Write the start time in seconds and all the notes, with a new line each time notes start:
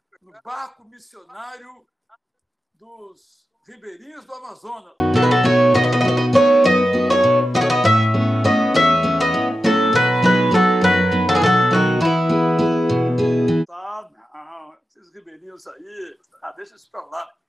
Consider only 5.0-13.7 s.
Already playing: F#2 D#3 B3 D#4 F#4
5.14 B2 F#3 A4
5.22 G#3 B4
5.31 F#3 A4
5.43 A3 B3 D#4 F#4 C#5
5.74 B2 B3 D#5
5.83 B3 D#5
5.92 B3 D#5
6.01 B3 D#4 D#5
6.05 B3 F#4 D#5
6.17 B3 D#5
6.33 A3 B3 D#4 F#4 C#5
6.64 F#2 B3 D#5
6.93 B3 D#4 F#4
7.10 A3 C#5
7.24 B2
7.54 B3 D#4 F#4 D#5
7.61 A3 C#5
7.70 B3 D#5
7.84 A2 C#4 E5
8.14 A3 B3 C#4
8.44 A3 B3 C#4 D#5
8.74 E2 C#4 E5
9.03 A3 B3 C#4
9.20 B3 D#5
9.34 A2
9.64 F#3 A3 B3 C#4 A4
9.93 B2 F#3 B4
10.22 F#3 G#3 B3 D#4 B4
10.51 F#3 B3 D#4 A4
10.81 F#2 F#3 B4
11.11 F#3 B3 D#4
11.29 F#3 A4
11.35 E3 G#4
11.41 B2 A4
11.46 F#3
11.71 D#3 F#3 B3 D#4 F#4
12.00 E3 E4
12.05 B3
12.29 B3 E4 G#4
12.58 B3 E4 G#4
12.89 B2
13.18 B3 E4 G#4
13.48 E3